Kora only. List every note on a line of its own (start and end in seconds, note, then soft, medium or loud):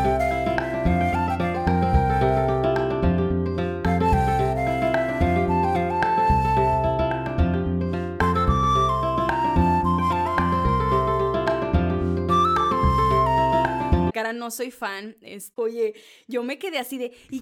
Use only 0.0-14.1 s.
0.00 1.45 C4 medium
0.00 0.19 F4 medium
0.00 0.23 G4 medium
0.00 1.23 A4 medium
0.00 0.28 C5 medium
0.04 0.90 C3 medium
0.31 0.46 E4 medium
0.46 0.92 E4 medium
0.46 1.34 F4 medium
0.74 2.42 D4 medium
0.86 1.39 F3 medium
1.01 1.94 G5 medium
1.13 2.12 F5 medium
1.28 2.31 E5 medium
1.40 1.99 F3 medium
1.40 2.51 D5 medium
1.54 1.82 C5 medium
1.67 1.94 A#4 medium
1.82 3.62 C4 medium
1.82 3.01 C5 medium
1.94 2.21 A#4 medium
2.10 2.36 A4 medium
2.21 3.08 C3 medium
2.21 3.48 A#4 medium
2.37 3.68 A4 medium
2.48 3.18 G4 medium
2.64 2.76 E4 medium
2.64 3.03 F4 medium
2.76 3.09 E4 medium
2.90 4.58 D4 medium
3.03 3.57 F3 medium
3.03 4.54 F4 medium
3.18 4.59 G4 medium
3.46 4.64 C5 medium
3.58 4.17 F3 medium
3.85 4.00 A4 medium
4.00 5.80 C4 medium
4.00 4.27 A4 medium
4.28 5.59 A4 medium
4.39 5.26 C3 medium
4.67 4.81 E4 medium
4.82 5.27 E4 medium
4.82 5.21 F4 medium
5.09 6.77 D4 medium
5.21 5.74 F3 medium
5.21 6.73 F4 medium
5.36 6.77 G4 medium
5.63 6.82 C5 medium
5.75 6.35 F3 medium
6.03 6.17 A4 medium
6.17 7.97 C4 medium
6.17 6.44 A4 medium
6.45 7.76 A4 medium
6.57 7.43 C3 medium
6.84 6.98 E4 medium
6.99 7.44 E4 medium
6.99 7.38 F4 medium
7.26 8.94 D4 medium
7.38 7.92 F3 medium
7.38 8.90 F4 medium
7.54 8.95 G4 medium
7.81 9.00 C5 medium
7.93 8.52 F3 medium
8.20 8.35 A4 medium
8.35 10.15 C4 medium
8.35 8.63 A4 medium
8.63 9.95 A4 medium
8.75 9.61 C3 medium
9.03 9.17 E4 medium
9.18 9.62 E4 medium
9.18 10.31 F4 medium
9.44 11.12 D4 medium
9.56 10.09 F3 medium
9.98 10.91 G5 medium
10.10 10.70 F3 medium
10.10 11.10 F5 medium
10.25 11.29 E5 medium
10.38 11.49 D5 medium
10.52 12.32 C4 medium
10.52 11.71 C5 medium
10.65 11.13 A#4 medium
10.80 11.07 A4 medium
10.91 11.79 C3 medium
10.91 11.19 G4 medium
11.07 12.39 A4 medium
11.19 11.89 G4 medium
11.34 11.46 E4 medium
11.34 11.74 F4 medium
11.46 11.80 E4 medium
11.62 13.30 D4 medium
11.74 12.27 F3 medium
11.74 13.26 F4 medium
11.90 13.31 G4 medium
12.17 13.36 C5 medium
12.29 12.88 F3 medium
12.56 12.71 A4 medium
12.71 14.11 C4 medium
12.71 12.98 A4 medium
12.98 14.11 A4 medium
13.11 13.97 C3 medium
13.38 13.52 E4 medium
13.52 13.98 E4 medium
13.52 13.92 F4 medium
13.80 14.11 D4 medium
13.93 14.11 F3 medium
13.93 14.11 F4 medium
14.07 14.11 G4 medium